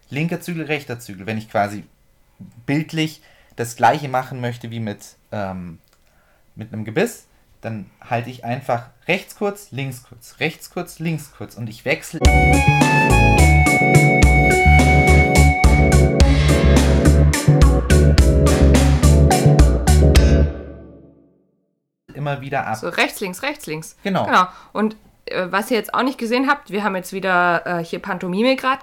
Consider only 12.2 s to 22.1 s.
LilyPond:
<<
  \new Staff \with { instrumentName = "Flute" } { \time 7/8 \key d \lydian \tempo 4 = 106 fis''8 gis''8 a''8 gis''8 fis''4. | fis''2. r8 | r2. r8 | r2. r8 |
r2. r8 | }
  \new Staff \with { instrumentName = "Synth arpeggio sound" } { \time 7/8 \key d \lydian d'8 cis'8 d'8 fis'8 e'8 d'8 e'8 | d'8 fis'8 fis'8 fis'8 cis'8 d'8 fis'8 | cis'8 d'8 d'8 d'8 d'8 cis'8 fis'8 | e'8 d'8 cis'8 d'8 fis'8 d'8 fis'8 |
d'8 r2. | }
  \new Staff \with { instrumentName = "Tonewheel organ" } { \clef bass \time 7/8 \key d \lydian <cis e fis b>8 r8 <cis e fis a>4 r8 <cis e fis a>16 <cis e fis a>8.~ | <cis e fis a>8 r8 <cis e fis gis>4 r8 <cis e fis a>16 <cis e fis a>8. | r8 <cis e fis a>4~ <cis e fis a>16 r8 <cis e fis b>8 r16 <cis e fis a>16 r16 | <cis e fis gis>4 r8 <cis e fis a>4~ <cis e fis a>16 r8 <cis e fis gis>16 |
<cis e fis a>8 r2. | }
  \new Staff \with { instrumentName = "Fretless electric bass" } { \clef bass \time 7/8 \key d \lydian d,8. d8. a,,8 d,8 r8 d16 r16 | d8 r16 d,8. d,16 r16 d,16 r16 d,8 cis,16 r16 | d,8. cis,8. d,8 r16 d8 r16 d,8 | d,8. cis,8. d,8 r16 d8 r16 d,8 |
d,8 r2. | }
  \new DrumStaff \with { instrumentName = "Drums" } \drummode { \time 7/8 <hh bd>8 hh8 <hh sn>8 hh8 hh8 hh8 hh8 | <hh bd>8 hh8 <hh sn>8 <hh sn>8 hh8 <hh bd sn>8 hh8 | <cymc bd>8 hh8 <hh sn>8 hh8 hh8 <hh bd>8 hh8 | <hh bd>8 <hh sn>8 <hh sn>8 hh8 hh8 <hh bd>8 hh8 |
<bd rb>4 r4 r4. | }
>>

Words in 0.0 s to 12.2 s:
Linker Zügel, rechter Zügel. Wenn ich quasi bildlich das gleiche machen möchte wie mit, ähm, mit einem Gebiss, dann halte ich einfach rechts kurz, links kurz, rechts kurz, links kurz und ich wechsle